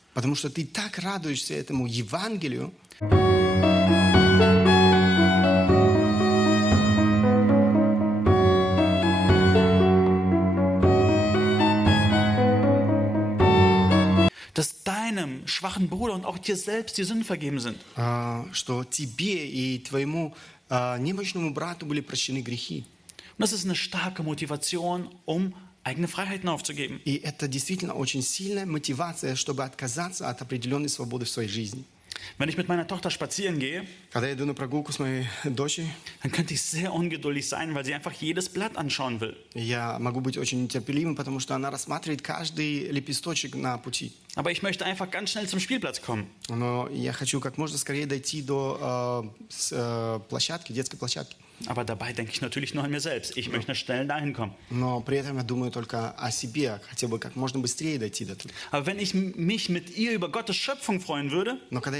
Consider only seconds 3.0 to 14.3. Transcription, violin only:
3.11 C#5
3.63 E5
3.89 G#5
4.15 F#5
4.41 E5
4.66 G#5
4.92 F#5
5.44 E5
5.69 D#5
8.27 C#5
8.77 E5
9.02 G#5
9.29 F#5
9.55 E5
10.83 D#5
11.34 F#5
11.60 A5
11.86 G#5
12.13 F#5
13.40 A4
13.91 C#5
14.16 E5

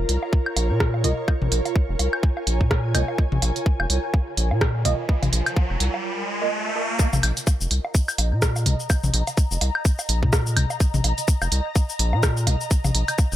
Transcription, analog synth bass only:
0.09 C2
0.57 A#1
0.70 A#2
1.04 C2
1.42 A#1
1.52 A#1
1.89 F1
1.99 C2
2.47 A#1
2.61 A#2
2.95 C2
3.32 A#1
3.42 A#1
3.80 F1
3.90 C2
4.37 A#1
4.51 A#2
4.85 C2
5.23 A#1
5.33 A#1
5.70 F1
5.80 C2
7.13 A#1
7.23 A#1
7.61 F1
7.71 C2
8.18 A#1
8.32 A#2
8.66 C2
9.04 A#1
9.14 A#1
9.51 F1
9.61 C2
10.09 A#1
10.23 A#2
10.57 C2
10.94 A#1
11.04 A#1
11.42 F1
11.52 C2
11.99 A#1
12.13 A#2
12.47 C2
12.85 A#1
12.95 A#1
13.32 F1

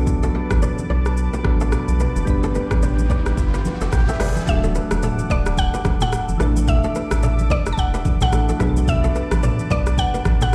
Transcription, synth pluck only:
4.49 E5
5.31 D5
5.59 F#5
6.02 F#5
6.68 E5
7.51 D5
7.73 A5
7.79 F#5
8.22 F#5
8.89 E5
9.71 D5
9.99 F#5
10.42 F#5

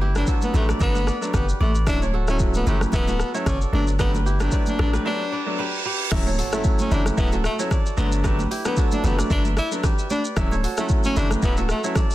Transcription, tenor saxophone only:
0.17 D4
0.43 B3
0.56 A3
0.82 B3
1.35 B3
1.62 A3
1.88 D4
2.29 C#4
2.56 B3
2.68 A3
2.95 B3
3.47 C#4
3.74 D4
4.01 B3
4.42 D4
4.68 D4
4.80 D4
5.07 D4
6.54 A3
6.81 C#4
6.92 D4
7.19 B3
7.45 A3
7.98 B3
8.66 B3
8.93 D4
9.05 B3
9.32 D4
9.58 E4
10.11 D4
10.79 A3
11.05 C#4
11.18 D4
11.44 B3
11.71 A3

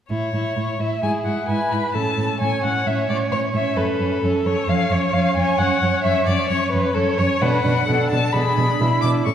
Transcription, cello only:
0.10 A2
0.33 A2
0.56 A2
0.79 A2
1.02 G#2
1.25 G#2
1.49 G#2
1.71 G#2
1.95 A2
2.17 A2
2.41 A2
2.64 A2
2.86 A2
3.09 A2
3.32 A2
3.54 A2
3.76 F#2
3.99 F#2
4.23 F#2
4.45 F#2
4.68 F2
4.90 F2
5.13 F2
5.36 F2
5.59 F#2
5.82 F#2
6.05 F#2
6.27 F#2
6.49 F#2
6.73 F#2
6.95 F#2
7.18 F#2
7.42 B2
7.65 B2
7.89 B2
8.11 B2
8.34 B2
8.57 B2
8.81 B2
9.03 B2
9.26 A2

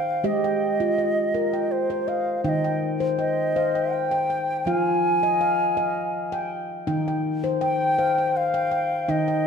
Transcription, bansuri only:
Already playing: F5
0.26 D#5
1.72 C5
2.08 F5
2.44 F5
2.48 D#5
3.19 D#5
3.92 G5
4.65 G#5
7.63 G5
8.37 F5
9.10 D#5

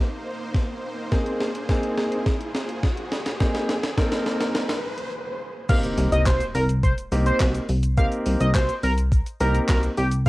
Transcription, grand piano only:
1.12 A#3 C4 D#4 G#4
1.69 A#3 C4 D#4 G#4
3.40 A#3 C4 D#4 G#4
3.98 A#3 C4 D#4 A#4
5.69 A#3 C4 D#4 G4 A#4
7.12 A#3 C4 D#4 G4 A#4
7.97 A#3 C4 D#4 G4 A#4
9.40 A#3 C4 D#4 G4 A#4

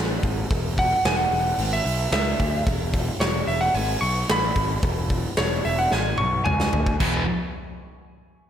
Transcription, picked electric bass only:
Already playing: A1
0.23 G#1
0.51 E1
1.05 E1
1.31 E1
1.58 G#1
1.85 B1
2.12 C#2
2.39 D2
2.67 E1
3.20 E1
3.47 E1
3.74 G#1
4.02 B1
4.30 A1
4.56 G#1
4.83 E1
5.38 E1
5.65 E1
5.92 G#1
6.19 B1
6.46 C#2
6.74 D2
7.00 E1

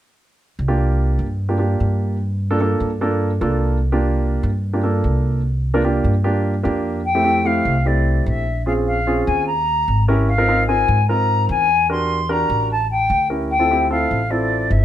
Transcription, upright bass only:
0.59 C2
1.19 G2
1.80 G2
2.80 G2
3.41 C2
4.43 G2
5.04 C2
6.04 G2
6.65 F2
7.65 C2
8.26 A#1
9.27 D#2
9.88 G#1
10.88 G#2
11.49 E2
12.49 A1
13.10 D2
14.11 A1
14.71 G1

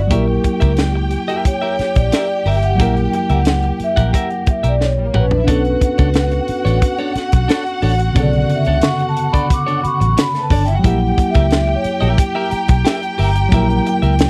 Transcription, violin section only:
0.00 F#5
0.10 G4 G5
4.98 G3 G4
5.06 A#3 A#4
5.15 B3 B4
5.23 C#4 C#5
5.32 D4 D5
5.39 E4 E5
5.48 F#4 F#5
10.34 A3 A4
10.42 B3 B4
10.50 C#4 C#5
10.58 D4 D5
10.67 E4 E5
10.74 F#4 F#5
10.83 G4 G5

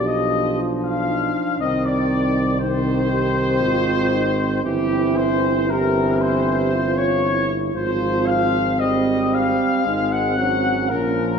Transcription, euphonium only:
Already playing: D4
1.60 C4
2.60 C4
4.64 C4
5.68 C4
7.74 C4
9.86 C4
10.93 C#4

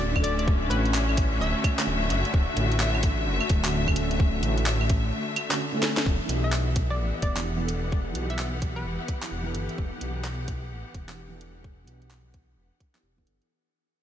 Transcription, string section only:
Already playing: D3 A3 C#4 F#4 E5
6.06 E3
6.23 B3
6.50 F#5
6.69 G4

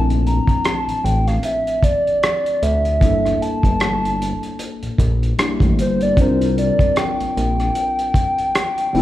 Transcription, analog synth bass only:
Already playing: A#1
0.48 A1
0.87 A1
1.04 A1
2.63 D2
3.02 G1
3.64 G1
4.83 A#1
4.99 A#1
5.61 A1
5.79 G1
6.17 C2
6.80 A#1
7.20 A#1
7.37 A#1
8.94 F1

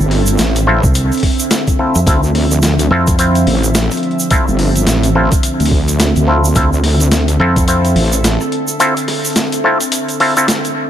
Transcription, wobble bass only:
0.00 G1
0.39 A1
2.07 D2
3.47 A1
4.48 G1
4.87 A1
5.60 D2
6.16 D2
6.55 D2
7.96 A1

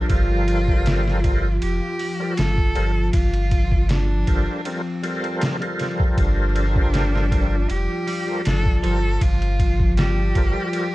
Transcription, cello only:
0.10 F4
1.61 G4
2.37 A4
3.13 F4
3.89 D4
4.66 C4
6.18 D4
7.70 G4
8.46 A4
8.83 A4
9.21 F4
9.97 G4

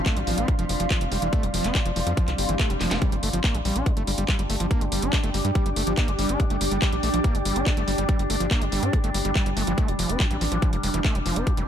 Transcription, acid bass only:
0.06 A3
0.17 F3
0.27 F3
0.38 C4
0.48 F3
0.59 F3
0.69 F3
0.80 F3
0.91 F3
1.01 F3
1.12 G3
1.22 E3
1.33 A3
1.43 F3
1.54 F3
1.64 C4
1.75 F3
1.86 F3
1.96 F3
2.07 F3
2.17 F3
2.28 F3
2.38 G3
2.49 E3
2.59 A3
2.70 F3
2.81 F3
2.91 C4
3.02 G3
3.12 G3
3.23 A3
3.33 F3
3.44 A#3
3.55 G3
3.65 G3
3.76 D4
3.86 G3
3.97 A3
4.07 G3
4.18 G3
4.29 G3
4.39 G3
4.50 A3
4.60 F3
4.71 A#3
4.81 G3
4.92 G3
5.02 D4
5.13 G3
5.24 A3
5.34 G3
5.45 G3
5.55 G3
5.66 G3
5.76 A3
5.87 F3
5.97 A#3
6.08 G3
6.19 G3
6.29 D4
6.40 G3
6.50 A3
6.61 G3
6.71 G3
6.82 G3
6.93 G3
7.03 A3
7.14 F3
7.24 A#3
7.35 G3
7.45 G3
7.56 D4
7.67 G3
7.77 A3
7.88 G3
7.98 G3
8.09 G3
8.19 G3
8.30 A3
8.40 F3
8.51 A#3
8.62 G3
8.72 G3
8.83 D4
8.93 G3
9.04 A3
9.14 G3
9.25 G3
9.36 G3
9.46 G3
9.57 A3
9.67 F3
9.78 A3
9.88 F3
9.99 F3
10.09 C4
10.20 F3
10.31 G3
10.41 F3
10.52 F3
10.62 F3
10.73 F3
10.83 G3
10.94 E3
11.05 A3
11.15 F3
11.26 F3
11.36 C4
11.47 F3
11.57 G3

